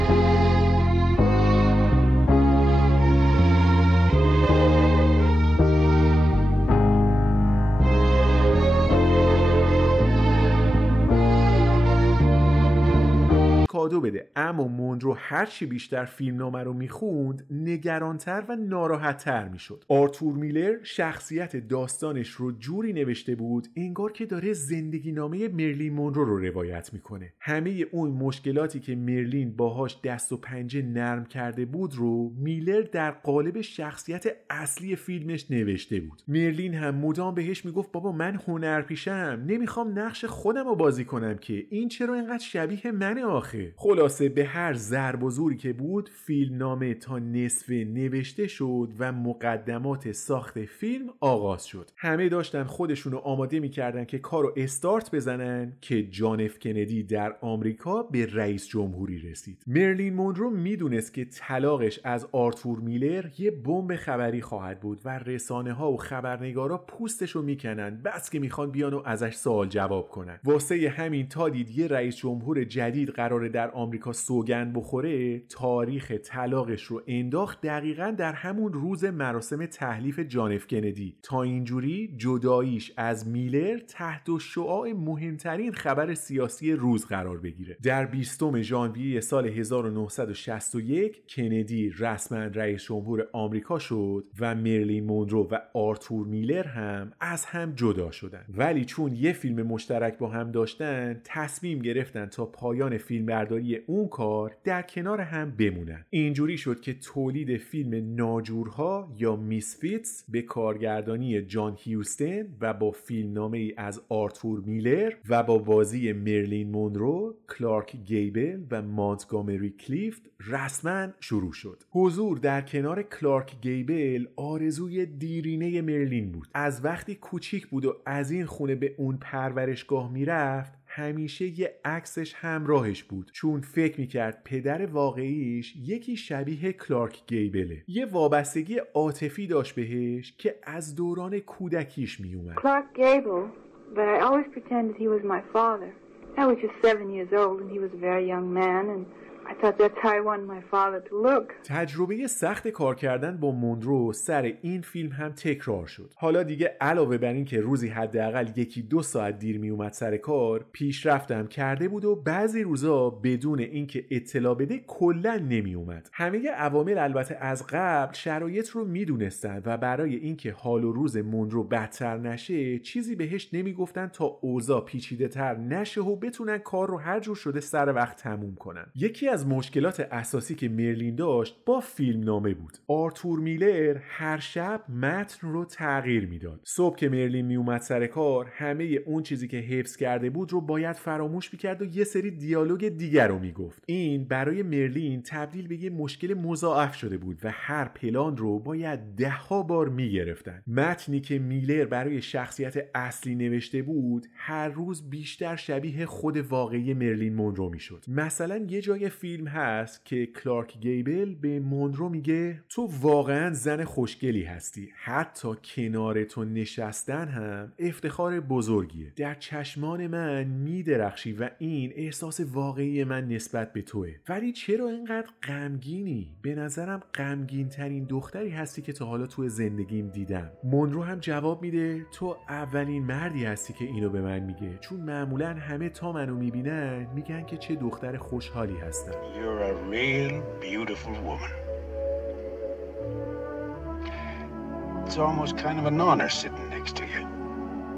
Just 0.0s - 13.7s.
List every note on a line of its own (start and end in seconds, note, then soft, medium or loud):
0.00 0.79 C4 medium
0.00 0.79 F4 medium
0.00 0.82 G#4 loud
0.08 1.14 F1 loud
0.08 1.17 C4 medium
0.08 1.19 F4 medium
0.08 1.19 G#4 medium
0.82 1.19 F4 medium
1.18 1.88 G#1 loud
1.18 2.25 G#2 medium
1.18 2.28 G#3 medium
1.18 2.28 C4 medium
1.18 2.26 C4 medium
1.18 2.29 D#4 medium
1.18 2.26 D#4 medium
1.18 1.97 F#4 loud
1.18 2.29 F#4 medium
1.18 1.25 B4 medium
1.26 2.32 C5 medium
1.92 2.25 C2 loud
2.28 3.34 C#2 loud
2.28 3.35 C#3 medium
2.28 4.44 C#4 medium
2.28 3.03 C#4 medium
2.28 4.45 F4 medium
2.28 3.04 F4 medium
2.28 2.98 G#4 loud
2.28 4.46 G#4 medium
3.03 4.09 C#4 medium
3.03 4.10 F4 medium
3.03 4.12 A#4 loud
3.38 4.08 F2 loud
4.12 4.46 D2 medium
4.12 5.19 D#4 medium
4.12 5.19 G#4 medium
4.12 5.22 C5 loud
4.49 5.55 D#2 loud
4.49 5.55 D#3 medium
4.49 5.57 A#3 medium
4.49 5.58 D#4 medium
4.49 5.59 G#4 medium
5.24 5.59 A#4 medium
5.59 6.28 D#2 loud
5.59 6.65 D#3 medium
5.59 6.69 A#3 medium
5.59 6.68 D#4 medium
5.59 6.66 D#4 medium
5.59 6.69 G4 medium
5.59 6.66 G4 medium
5.59 6.38 A#4 medium
6.33 6.66 G1 medium
6.68 7.75 G#1 loud
6.68 7.75 G#2 medium
6.68 8.85 C3 medium
6.68 8.85 D#4 medium
6.68 8.86 G#4 medium
7.79 8.49 C2 medium
7.79 8.87 D#4 medium
7.79 8.87 G#4 medium
7.79 8.50 C5 loud
8.53 8.86 E1 medium
8.53 8.90 C#5 loud
8.89 9.96 F1 loud
8.89 11.05 A3 medium
8.89 11.06 C4 medium
8.89 11.06 D#4 medium
8.89 9.97 D#4 medium
8.89 11.06 F4 medium
8.89 9.97 A4 medium
8.89 9.63 C5 loud
8.89 11.07 C5 medium
9.64 9.98 C5 loud
10.00 10.69 A1 loud
10.00 11.06 C4 medium
10.00 11.06 D#4 medium
10.00 10.82 A4 loud
10.73 11.07 A1 medium
11.08 12.16 A#1 loud
11.08 12.16 A#2 medium
11.08 13.25 D4 medium
11.08 12.17 D4 medium
11.08 13.26 F4 medium
11.08 12.17 F4 medium
11.08 11.80 G#4 loud
11.08 13.27 A#4 medium
11.84 12.20 A#4 medium
12.20 12.89 D2 loud
12.20 13.27 A#3 medium
12.20 13.26 D4 medium
12.20 13.30 F4 medium
12.94 13.27 D2 loud
13.29 13.66 D#2 loud
13.29 13.66 D#3 medium
13.29 13.66 A#3 medium
13.29 13.66 D#4 medium
13.29 13.66 G4 medium
13.29 13.66 A#4 medium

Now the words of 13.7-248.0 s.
کادو بده. اما مونرو هرچی بیشتر فیلمنامه رو می‌خوند نگرانتر و ناراحتتر می‌شد. آرتور میلر شخصیت داستانش رو جوری نوشته بود انگار که داره زندگی نامه مرلین مونرو رو روایت می‌کنه. همه اون مشکلاتی که مرلین باهاش دست و پنجه نرم کرده بود رو میلر در قالب شخصیت اصلی فیلمش نوشته بود. مرلین مدام بهش می‌گفت بابا من هنرپیشم نمی‌خوام نقش خودم رو بازی کنم که. این چرا اینقدر شبیه منه آخه؟ خلاصه به هر ضرب و زوری که بود فیلمنامه تا نصف نوشته شد و مقدمات ساخت فیلم آغاز شد. همه داشتن خودشون رو آماده می‌کردن که کارو استارت بزنن که جان اف کندی در آمریکا به رئیس جمهوری رسید. مرلین مونرو می‌دونست که طلاقش از آرتور میلر یه بمب خبری خواهد بود و رسانه ها و خبرنگارا پوستشو می‌کنن. بس که می‌خوان بیان و ازش سوال جواب کنن. واسه همین تا دید یه رئیس جمهور جدید قراره در آمریکا سوگن بخوره تاریخ طلاقش رو انداخت دقیقا در همون روز مراسم تحلیف جانف کندی. تا اینجوری جداییش از میلر تحت و شعاع مهمترین خبر سیاسی روز قرار بگیره. در 20 ژانویه سال 1961 کندی رسما رئیس جمهور آمریکا شد و مرلین مونرو و آرتور میلر هم از هم جدا شدن ولی چون یه فیلم مشترک با هم داشتن تصمیم گرفتن تا پایان فیلمبرداری اون کار در کنار هم بمونن اینجوری شد که تولید فیلم ناجورها یا Misfits به کارگردانی جان هیوستن و با فیلمنامه ای از آرتور میلر و با بازی مرلین مونرو، کلارک گیبل و مانتگامری کلیفت رسما شروع شد. حضور در کنار کلارک گیبل آرزوی دیرینه مرلین بود. از وقتی کوچیک بود و از این خونه به اون پرورشگاه می‌رفت همیشه یه عکسش همراهش بود. چون فکر می‌کرد پدر واقعیش یکی شبیه کلارک گیبله. یه وابستگی عاطفی داشت بهش که از دوران کودکیش میومد Clark Gable, but I always pretended he was my father. I was just seven years old and he was a very young man and تجربه سخت کار کردن با مونرو سر این فیلم هم تکرار شد. حالا دیگه علاوه بر اینکه روزی حداقل یکی دو ساعت دیر می اومد سر کار پیشرفتم کرده بود و بعضی روزا بدون اینکه اطلاع بده کلا نمی اومد همه عوامل البته از قبل شرایط رو می‌دونستند و برای اینکه حال و روز مونرو بدتر نشه چیزی بهش نمی‌گفتن تا اوضاع پیچیده تر نشه و بتونن کار رو هر جور شده سر وقت تموم کنن. یکی مشکلات اساسی که مرلین داشت با فیلم نامه بود. آرتور میلر هر شب متن رو تغییر می‌داد. صبح که مرلین میومد سر کار همه اون چیزی که حفظ کرده بود رو باید فراموش می‌کرد و یه سری دیالوگ دیگر رو می‌گفت. این برای مرلین تبدیل به یه مشکل مضاعف شده بود و هر پلان رو باید دهها بار می‌گرفتن. متنی که میلر برای شخصیت اصلی نوشته بود هر روز بیشتر شبیه خود واقعی مرلین مونرو می‌شد. مثلا یه جای هست که کلارک گیبل به مونرو میگه تو واقعا زن خوشگلی هستی. حتی کنار تو نشستن هم افتخار بزرگیه. در چشمان من میدرخشی و این احساس واقعی من نسبت به توه. ولی چرا اینقدر غمگینی؟ به نظرم غمگین ترین دختری هستی که تا حالا تو زندگیم دیدم. مونرو هم جواب میده تو اولین مردی هستی که اینو به من میگه. چون معمولا همه تا منو می‌بینن میگن که چه دختر خوشحالی هستم. You're a real beautiful woman. It's almost kind of an honor sitting next to you.